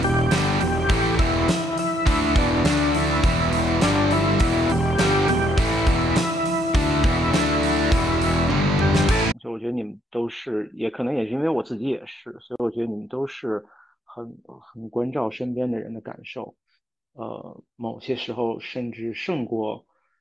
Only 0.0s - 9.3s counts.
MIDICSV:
0, 0, Header, 1, 6, 480
1, 0, Start_track
1, 0, Key_signature, 1, "minor"
1, 0, Tempo, 585366
1, 1697, Time_signature, 4, 2, 24, 8
1, 7645, End_track
2, 0, Start_track
2, 0, Title_t, "Tonewheel organ"
2, 0, Program_c, 0, 16
2, 36, Note_on_c, 0, 67, 95
2, 487, Note_off_c, 0, 67, 0
2, 497, Note_on_c, 0, 67, 96
2, 944, Note_off_c, 0, 67, 0
2, 978, Note_on_c, 0, 64, 74
2, 1458, Note_off_c, 0, 64, 0
2, 1468, Note_on_c, 0, 64, 88
2, 1951, Note_on_c, 0, 62, 85
2, 1956, Note_off_c, 0, 64, 0
2, 2421, Note_on_c, 0, 64, 84
2, 2437, Note_off_c, 0, 62, 0
2, 2887, Note_off_c, 0, 64, 0
2, 2897, Note_on_c, 0, 64, 74
2, 3119, Note_off_c, 0, 64, 0
2, 3145, Note_on_c, 0, 62, 72
2, 3379, Note_on_c, 0, 64, 95
2, 3387, Note_off_c, 0, 62, 0
2, 3864, Note_on_c, 0, 67, 93
2, 3870, Note_off_c, 0, 64, 0
2, 4330, Note_off_c, 0, 67, 0
2, 4339, Note_on_c, 0, 67, 88
2, 4576, Note_on_c, 0, 64, 80
2, 4584, Note_off_c, 0, 67, 0
2, 6944, Note_off_c, 0, 64, 0
2, 7228, Note_on_c, 0, 67, 67
2, 7470, Note_off_c, 0, 67, 0
2, 7472, Note_on_c, 0, 69, 85
2, 7577, Note_off_c, 0, 69, 0
2, 7645, End_track
3, 0, Start_track
3, 0, Title_t, "String machine"
3, 0, Program_c, 1, 50
3, 7452, Note_on_c, 1, 64, 71
3, 7455, Note_on_c, 1, 57, 84
3, 7455, Note_on_c, 1, 61, 82
3, 7456, Note_on_c, 1, 69, 77
3, 7645, Note_off_c, 1, 57, 0
3, 7645, Note_off_c, 1, 61, 0
3, 7645, Note_off_c, 1, 64, 0
3, 7645, Note_off_c, 1, 69, 0
3, 7645, End_track
4, 0, Start_track
4, 0, Title_t, "Overdriven electric guitar"
4, 0, Program_c, 2, 29
4, 15, Note_on_c, 2, 40, 53
4, 21, Note_on_c, 2, 47, 63
4, 209, Note_off_c, 2, 40, 0
4, 213, Note_off_c, 2, 47, 0
4, 256, Note_on_c, 2, 43, 87
4, 261, Note_on_c, 2, 50, 84
4, 264, Note_on_c, 2, 55, 85
4, 487, Note_off_c, 2, 43, 0
4, 490, Note_off_c, 2, 50, 0
4, 490, Note_on_c, 2, 40, 53
4, 494, Note_off_c, 2, 55, 0
4, 494, Note_on_c, 2, 47, 67
4, 686, Note_off_c, 2, 40, 0
4, 688, Note_off_c, 2, 47, 0
4, 728, Note_on_c, 2, 45, 95
4, 733, Note_on_c, 2, 52, 84
4, 737, Note_on_c, 2, 57, 86
4, 965, Note_off_c, 2, 45, 0
4, 966, Note_on_c, 2, 40, 77
4, 968, Note_off_c, 2, 52, 0
4, 970, Note_off_c, 2, 57, 0
4, 971, Note_on_c, 2, 47, 82
4, 977, Note_on_c, 2, 52, 88
4, 1204, Note_off_c, 2, 40, 0
4, 1207, Note_off_c, 2, 47, 0
4, 1210, Note_off_c, 2, 52, 0
4, 1687, Note_on_c, 2, 50, 82
4, 1695, Note_on_c, 2, 62, 103
4, 1696, Note_on_c, 2, 57, 101
4, 1924, Note_off_c, 2, 50, 0
4, 1927, Note_on_c, 2, 40, 73
4, 1928, Note_off_c, 2, 57, 0
4, 1928, Note_off_c, 2, 62, 0
4, 1933, Note_on_c, 2, 47, 80
4, 1938, Note_on_c, 2, 52, 73
4, 2164, Note_off_c, 2, 40, 0
4, 2167, Note_off_c, 2, 47, 0
4, 2169, Note_off_c, 2, 52, 0
4, 2172, Note_on_c, 2, 50, 89
4, 2177, Note_on_c, 2, 57, 89
4, 2181, Note_on_c, 2, 62, 91
4, 2646, Note_off_c, 2, 50, 0
4, 2648, Note_off_c, 2, 57, 0
4, 2650, Note_off_c, 2, 62, 0
4, 2650, Note_on_c, 2, 40, 84
4, 2655, Note_on_c, 2, 47, 79
4, 2660, Note_on_c, 2, 52, 86
4, 3124, Note_off_c, 2, 40, 0
4, 3127, Note_off_c, 2, 47, 0
4, 3129, Note_on_c, 2, 43, 76
4, 3130, Note_off_c, 2, 52, 0
4, 3136, Note_on_c, 2, 50, 92
4, 3140, Note_on_c, 2, 55, 102
4, 3604, Note_off_c, 2, 43, 0
4, 3608, Note_off_c, 2, 50, 0
4, 3609, Note_off_c, 2, 55, 0
4, 3613, Note_on_c, 2, 40, 81
4, 3614, Note_on_c, 2, 47, 89
4, 3621, Note_on_c, 2, 52, 109
4, 3846, Note_off_c, 2, 40, 0
4, 3847, Note_off_c, 2, 47, 0
4, 3850, Note_off_c, 2, 52, 0
4, 3856, Note_on_c, 2, 40, 51
4, 3859, Note_on_c, 2, 47, 64
4, 4047, Note_off_c, 2, 40, 0
4, 4049, Note_off_c, 2, 47, 0
4, 4086, Note_on_c, 2, 43, 96
4, 4090, Note_on_c, 2, 50, 91
4, 4097, Note_on_c, 2, 55, 101
4, 4323, Note_off_c, 2, 43, 0
4, 4325, Note_off_c, 2, 50, 0
4, 4328, Note_off_c, 2, 55, 0
4, 4335, Note_on_c, 2, 40, 53
4, 4337, Note_on_c, 2, 47, 66
4, 4526, Note_off_c, 2, 40, 0
4, 4528, Note_off_c, 2, 47, 0
4, 4570, Note_on_c, 2, 45, 87
4, 4573, Note_on_c, 2, 52, 94
4, 4575, Note_on_c, 2, 57, 100
4, 4805, Note_off_c, 2, 45, 0
4, 4807, Note_off_c, 2, 52, 0
4, 4807, Note_off_c, 2, 57, 0
4, 4808, Note_on_c, 2, 40, 81
4, 4814, Note_on_c, 2, 47, 86
4, 4816, Note_on_c, 2, 52, 106
4, 5044, Note_off_c, 2, 40, 0
4, 5047, Note_off_c, 2, 47, 0
4, 5048, Note_off_c, 2, 52, 0
4, 5523, Note_on_c, 2, 50, 93
4, 5529, Note_on_c, 2, 57, 89
4, 5534, Note_on_c, 2, 62, 97
4, 5762, Note_off_c, 2, 50, 0
4, 5765, Note_off_c, 2, 57, 0
4, 5766, Note_on_c, 2, 40, 77
4, 5767, Note_off_c, 2, 62, 0
4, 5770, Note_on_c, 2, 47, 82
4, 5774, Note_on_c, 2, 52, 88
4, 6002, Note_off_c, 2, 47, 0
4, 6003, Note_off_c, 2, 40, 0
4, 6006, Note_on_c, 2, 50, 73
4, 6007, Note_off_c, 2, 52, 0
4, 6013, Note_on_c, 2, 57, 80
4, 6017, Note_on_c, 2, 62, 93
4, 6484, Note_off_c, 2, 50, 0
4, 6484, Note_on_c, 2, 40, 88
4, 6487, Note_on_c, 2, 47, 95
4, 6488, Note_off_c, 2, 57, 0
4, 6489, Note_off_c, 2, 62, 0
4, 6494, Note_on_c, 2, 52, 87
4, 6960, Note_off_c, 2, 40, 0
4, 6963, Note_on_c, 2, 43, 85
4, 6965, Note_off_c, 2, 47, 0
4, 6968, Note_off_c, 2, 52, 0
4, 6969, Note_on_c, 2, 50, 93
4, 6972, Note_on_c, 2, 55, 83
4, 7438, Note_off_c, 2, 50, 0
4, 7441, Note_on_c, 2, 45, 98
4, 7443, Note_off_c, 2, 43, 0
4, 7444, Note_off_c, 2, 55, 0
4, 7447, Note_on_c, 2, 52, 82
4, 7454, Note_on_c, 2, 57, 88
4, 7462, Note_on_c, 2, 61, 79
4, 7465, Note_on_c, 2, 64, 108
4, 7645, Note_off_c, 2, 45, 0
4, 7645, Note_off_c, 2, 52, 0
4, 7645, Note_off_c, 2, 57, 0
4, 7645, Note_off_c, 2, 61, 0
4, 7645, Note_off_c, 2, 64, 0
4, 7645, End_track
5, 0, Start_track
5, 0, Title_t, "Picked electric bass"
5, 0, Program_c, 3, 34
5, 23, Note_on_c, 3, 28, 68
5, 244, Note_off_c, 3, 28, 0
5, 266, Note_on_c, 3, 31, 77
5, 486, Note_off_c, 3, 31, 0
5, 502, Note_on_c, 3, 28, 73
5, 723, Note_off_c, 3, 28, 0
5, 739, Note_on_c, 3, 33, 83
5, 961, Note_off_c, 3, 33, 0
5, 977, Note_on_c, 3, 28, 90
5, 1200, Note_off_c, 3, 28, 0
5, 1696, Note_on_c, 3, 38, 83
5, 1919, Note_off_c, 3, 38, 0
5, 1935, Note_on_c, 3, 28, 82
5, 2158, Note_off_c, 3, 28, 0
5, 2172, Note_on_c, 3, 38, 73
5, 2620, Note_off_c, 3, 38, 0
5, 2655, Note_on_c, 3, 28, 88
5, 3102, Note_off_c, 3, 28, 0
5, 3133, Note_on_c, 3, 31, 85
5, 3581, Note_off_c, 3, 31, 0
5, 3612, Note_on_c, 3, 28, 83
5, 3836, Note_off_c, 3, 28, 0
5, 3852, Note_on_c, 3, 28, 68
5, 4076, Note_off_c, 3, 28, 0
5, 4094, Note_on_c, 3, 31, 85
5, 4317, Note_off_c, 3, 31, 0
5, 4333, Note_on_c, 3, 28, 72
5, 4556, Note_off_c, 3, 28, 0
5, 4575, Note_on_c, 3, 33, 86
5, 4798, Note_off_c, 3, 33, 0
5, 4813, Note_on_c, 3, 28, 80
5, 5037, Note_off_c, 3, 28, 0
5, 5534, Note_on_c, 3, 38, 90
5, 5758, Note_off_c, 3, 38, 0
5, 5776, Note_on_c, 3, 28, 79
5, 5999, Note_off_c, 3, 28, 0
5, 6008, Note_on_c, 3, 38, 77
5, 6459, Note_off_c, 3, 38, 0
5, 6495, Note_on_c, 3, 28, 85
5, 6943, Note_off_c, 3, 28, 0
5, 6970, Note_on_c, 3, 31, 87
5, 7421, Note_off_c, 3, 31, 0
5, 7453, Note_on_c, 3, 33, 86
5, 7645, Note_off_c, 3, 33, 0
5, 7645, End_track
6, 0, Start_track
6, 0, Title_t, "Drums"
6, 23, Note_on_c, 9, 46, 44
6, 105, Note_off_c, 9, 46, 0
6, 256, Note_on_c, 9, 46, 59
6, 262, Note_on_c, 9, 38, 98
6, 338, Note_off_c, 9, 46, 0
6, 344, Note_off_c, 9, 38, 0
6, 498, Note_on_c, 9, 46, 46
6, 580, Note_off_c, 9, 46, 0
6, 734, Note_on_c, 9, 46, 67
6, 736, Note_on_c, 9, 36, 102
6, 816, Note_off_c, 9, 46, 0
6, 818, Note_off_c, 9, 36, 0
6, 976, Note_on_c, 9, 36, 95
6, 979, Note_on_c, 9, 46, 48
6, 1058, Note_off_c, 9, 36, 0
6, 1061, Note_off_c, 9, 46, 0
6, 1216, Note_on_c, 9, 46, 65
6, 1222, Note_on_c, 9, 38, 99
6, 1298, Note_off_c, 9, 46, 0
6, 1304, Note_off_c, 9, 38, 0
6, 1456, Note_on_c, 9, 46, 50
6, 1538, Note_off_c, 9, 46, 0
6, 1695, Note_on_c, 9, 36, 93
6, 1697, Note_on_c, 9, 46, 62
6, 1777, Note_off_c, 9, 36, 0
6, 1779, Note_off_c, 9, 46, 0
6, 1933, Note_on_c, 9, 46, 45
6, 1934, Note_on_c, 9, 36, 86
6, 2015, Note_off_c, 9, 46, 0
6, 2016, Note_off_c, 9, 36, 0
6, 2173, Note_on_c, 9, 46, 69
6, 2179, Note_on_c, 9, 38, 106
6, 2255, Note_off_c, 9, 46, 0
6, 2261, Note_off_c, 9, 38, 0
6, 2415, Note_on_c, 9, 46, 52
6, 2497, Note_off_c, 9, 46, 0
6, 2653, Note_on_c, 9, 46, 64
6, 2654, Note_on_c, 9, 36, 93
6, 2735, Note_off_c, 9, 46, 0
6, 2736, Note_off_c, 9, 36, 0
6, 2891, Note_on_c, 9, 46, 49
6, 2973, Note_off_c, 9, 46, 0
6, 3127, Note_on_c, 9, 46, 62
6, 3133, Note_on_c, 9, 38, 105
6, 3209, Note_off_c, 9, 46, 0
6, 3215, Note_off_c, 9, 38, 0
6, 3368, Note_on_c, 9, 46, 44
6, 3450, Note_off_c, 9, 46, 0
6, 3605, Note_on_c, 9, 46, 64
6, 3612, Note_on_c, 9, 36, 86
6, 3687, Note_off_c, 9, 46, 0
6, 3694, Note_off_c, 9, 36, 0
6, 3851, Note_on_c, 9, 46, 40
6, 3933, Note_off_c, 9, 46, 0
6, 4088, Note_on_c, 9, 46, 63
6, 4094, Note_on_c, 9, 38, 106
6, 4170, Note_off_c, 9, 46, 0
6, 4176, Note_off_c, 9, 38, 0
6, 4331, Note_on_c, 9, 46, 45
6, 4413, Note_off_c, 9, 46, 0
6, 4573, Note_on_c, 9, 36, 101
6, 4574, Note_on_c, 9, 46, 64
6, 4655, Note_off_c, 9, 36, 0
6, 4656, Note_off_c, 9, 46, 0
6, 4812, Note_on_c, 9, 36, 87
6, 4814, Note_on_c, 9, 46, 47
6, 4894, Note_off_c, 9, 36, 0
6, 4896, Note_off_c, 9, 46, 0
6, 5050, Note_on_c, 9, 46, 60
6, 5056, Note_on_c, 9, 38, 100
6, 5132, Note_off_c, 9, 46, 0
6, 5138, Note_off_c, 9, 38, 0
6, 5293, Note_on_c, 9, 46, 43
6, 5375, Note_off_c, 9, 46, 0
6, 5531, Note_on_c, 9, 36, 87
6, 5533, Note_on_c, 9, 46, 62
6, 5613, Note_off_c, 9, 36, 0
6, 5615, Note_off_c, 9, 46, 0
6, 5773, Note_on_c, 9, 36, 96
6, 5776, Note_on_c, 9, 46, 47
6, 5855, Note_off_c, 9, 36, 0
6, 5858, Note_off_c, 9, 46, 0
6, 6015, Note_on_c, 9, 46, 66
6, 6020, Note_on_c, 9, 38, 95
6, 6097, Note_off_c, 9, 46, 0
6, 6102, Note_off_c, 9, 38, 0
6, 6258, Note_on_c, 9, 46, 57
6, 6340, Note_off_c, 9, 46, 0
6, 6494, Note_on_c, 9, 36, 100
6, 6499, Note_on_c, 9, 46, 68
6, 6576, Note_off_c, 9, 36, 0
6, 6581, Note_off_c, 9, 46, 0
6, 6736, Note_on_c, 9, 46, 52
6, 6818, Note_off_c, 9, 46, 0
6, 6973, Note_on_c, 9, 48, 55
6, 7055, Note_off_c, 9, 48, 0
6, 7209, Note_on_c, 9, 45, 67
6, 7291, Note_off_c, 9, 45, 0
6, 7336, Note_on_c, 9, 38, 72
6, 7418, Note_off_c, 9, 38, 0
6, 7450, Note_on_c, 9, 49, 109
6, 7452, Note_on_c, 9, 36, 94
6, 7532, Note_off_c, 9, 49, 0
6, 7534, Note_off_c, 9, 36, 0
6, 7645, End_track
0, 0, End_of_file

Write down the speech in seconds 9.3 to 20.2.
就我觉得你们都是，也可能也是因为我自己也是，所以我觉得你们都是很很关照身边的人的感受。呃，某些时候甚至胜过，